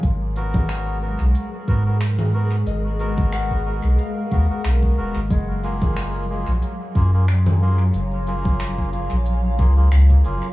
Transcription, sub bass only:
X:1
M:4/4
L:1/16
Q:"Swing 16ths" 1/4=91
K:G#dor
V:1 name="Sub bass" clef=bass
G,,,6- G,,, B,,, z2 G,,6 | G,,,6- G,,, B,,, z2 D,, z B,,,2 D,,, G,,, | F,,,6- F,,, A,,, z2 F,,6 | F,,,6- F,,, A,,,3 C,,2 C,,2 F,,, z |]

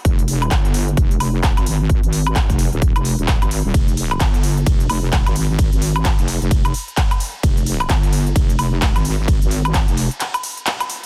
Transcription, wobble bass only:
X:1
M:4/4
L:1/16
Q:"Swing 16ths" 1/4=130
K:Fm
V:1 name="Wobble bass" clef=bass
F,,,4 G,,,4 F,,,2 F,,,3 A,,,3- | A,,, A,,,4 F,,,2 E,,,2 F,,,2 E,,,2 A,,,2 E,,, | F,,,4 G,,,4 F,,,2 F,,,3 A,,,3- | A,,, A,,,4 F,,,2 F,,,3 z6 |
F,,,4 G,,,4 F,,,2 F,,,3 A,,,3- | A,,, A,,,4 F,,,2 z8 z |]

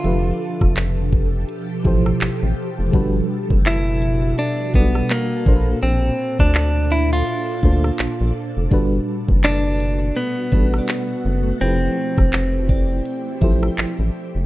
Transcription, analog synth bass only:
X:1
M:4/4
L:1/16
Q:"Swing 16ths" 1/4=83
K:G
V:1 name="Analog synth bass" clef=bass
=F,,,2 z F,,,4- F,,, z2 A,,,2 A,,, A,,, z F,,, | G,,,2 z F,,,4- F,,, z2 B,,,2 z2 _B,,,2 | _B,,,2 z D,,4- D,, z2 D,,2 B,,, B,,, z =F,,, | G,,,2 z F,,,4- F,,, z2 A,,,2 z2 F,,,2 |
=F,,,2 z F,,,4- F,,, z2 A,,,2 A,,, A,,, z F,,, |]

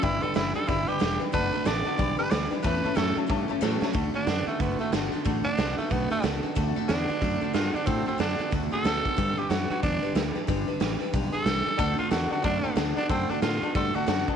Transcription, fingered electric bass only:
X:1
M:4/4
L:1/8
Q:"Swing" 1/4=184
K:D
V:1 name="Fingered electric bass" clef=bass
G,,, z F,,, z G,,, z E,,, z | F,,, z A,,, z B,,, z D,, z | E,, z F,, z G,, z A,, z | D,, z F,, z F,,, z G,,, z |
A,,, z =C,, z B,,, z ^C,, z | D,, z E,, z F,, z G,, z | A,, z F,, z D,, z D,, z | G,, z F,, z E,, z D,, z |
G,,, z A,,, z B,,, z =C,, z | D,, z E,, z F,, z D,, z | F,, z A,, z G,, z F,, z |]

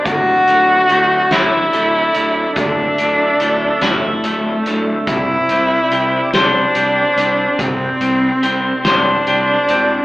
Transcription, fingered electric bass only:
X:1
M:6/8
L:1/8
Q:3/8=48
K:Clyd
V:1 name="Fingered electric bass" clef=bass
D,,, D,,, D,,, D,,, D,,, D,,, | D,,, D,,, D,,, D,,, D,,, D,,, | C,, C,, C,, C,, C,, C,, | C,, C,, C,, C,, C,, E,,, |]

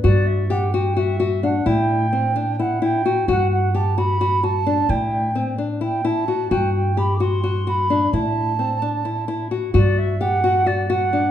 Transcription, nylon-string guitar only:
X:1
M:7/8
L:1/8
Q:1/4=130
K:G
V:1 name="Nylon-string guitar"
F2 G F F F D | E2 C D E E F | F2 G F F F D | E2 C D E E F |
F2 G F F F D | E2 C D E E F | F2 G F F F D |]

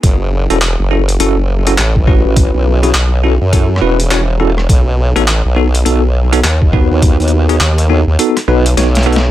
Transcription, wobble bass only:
X:1
M:4/4
L:1/16
Q:"Swing 16ths" 1/4=103
K:F#dor
V:1 name="Wobble bass" clef=bass
F,,,3 E,,,2 F,,,3 F,,,4 A,,,3 A,,,- | A,,, B,,,3 B,,,3 F,,3 E,,,6 | B,,,3 A,,,2 B,,,3 B,,,4 D,,3 D,,- | D,, D,,3 D,,3 D,, z2 B,,,2 B,,,4 |]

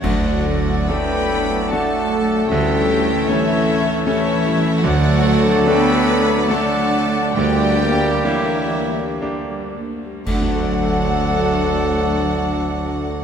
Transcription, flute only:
X:1
M:3/4
L:1/8
Q:1/4=70
K:D
V:1 name="Flute"
d2 g2 f2 | e2 c2 c2 | d2 g z f2 | d2 c2 z2 |
f6 |]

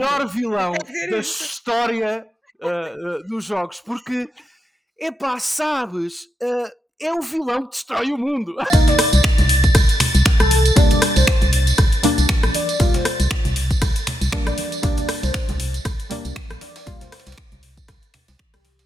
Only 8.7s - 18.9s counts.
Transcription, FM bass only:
X:1
M:4/4
L:1/16
Q:"Swing 16ths" 1/4=118
K:Gm
V:1 name="FM bass" clef=bass
C,, z2 C,, z C,,2 z C,, z2 C,, z C,,2 z | C,, z2 C,, z C,,2 z C,, z2 C,, z B,,, z2 | C,, z2 C,, z C,,2 z C,, z2 C,, z B,,, z2 | C,, z2 C,, z C,,2 z C,, z2 C,, z B,,, z2 |
C,, z2 C,, z C,,2 z C,, z2 C,, z C,,2 z |]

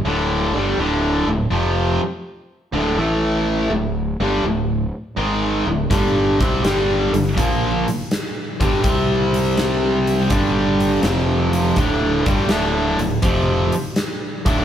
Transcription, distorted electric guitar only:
X:1
M:4/4
L:1/8
Q:"Swing" 1/4=82
K:G
V:1 name="Distorted electric guitar" clef=bass
[D,,A,,D,] [G,,D,G,] [D,,A,,D,] [D,,A,,] [=F,,C,=F,] z2 [D,,A,,D,] | [A,,E,A,]2 [D,,A,,] [G,,D,G,] [D,,A,,] z [^G,,_E,^G,] [D,,A,,] | [G,,D,G,] [C,G,C] [G,,D,G,] [G,,D,] [_B,,=F,_B,] z2 [G,,D,G,] | [C,G,C]4 [G,,D,G,]2 [=F,,C,=F,]2 |
[D,,A,,D,] [G,,D,G,] [D,,A,,D,] [D,,A,,] [=F,,C,=F,] z2 [D,,A,,D,] |]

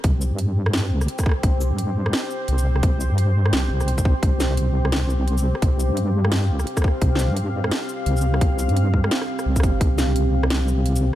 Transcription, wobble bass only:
X:1
M:4/4
L:1/16
Q:"Swing 16ths" 1/4=172
K:Dblyd
V:1 name="Wobble bass" clef=bass
C,,3 G,,6- G,, D,,2 z4 | C,,3 G,,4- G,, z4 C,,4 | C,,3 G,,4- G,, C,,2 C,,4- C,, z | C,,12- C,,3 z |
C,,3 G,,6- G,, D,,2 z4 | C,,3 G,,4- G,, z4 C,,4 | C,,3 G,,4- G,, z4 C,,2 G,,,2 | C,,12- C,,3 z |]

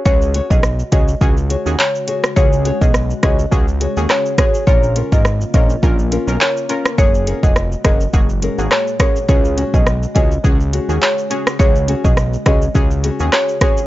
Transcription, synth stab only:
X:1
M:4/4
L:1/16
Q:"Swing 16ths" 1/4=104
K:Dbmix
V:1 name="Synth stab"
[DGA]3 [DGA] z2 [DGA] z [DGA] z2 [DGA] z4 | [DGA]3 [DGA] z2 [DGA] z [DGA] z2 [DGA]3 [DGA]2 | [DFB]3 [DFB] z2 [DFB] z [DFB] z2 [DFB]3 [DFB]2 | [B,GA]3 [B,GA] z2 [B,GA] z [B,GA] z2 [B,GA]3 [B,GA]2 |
[DGA]3 [DGA] z2 [DGA] z [DGA] z2 [DGA]3 [DGA]2 | [DGA]3 [DGA] z2 [DGA] z [DGA] z2 [DGA]3 [DGA]2 |]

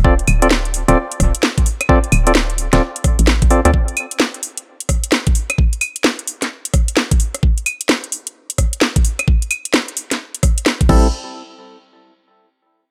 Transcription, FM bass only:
X:1
M:4/4
L:1/16
Q:"Swing 16ths" 1/4=130
K:Ddor
V:1 name="FM bass" clef=bass
D,,,2 D,,,4- D,,, D,,, z2 D,,, z4 z | z2 D,,,4- D,,, D,,, z3 A,,,4 D,, | z16 | z16 |
z16 | z12 z2 A,,,2 | z16 |]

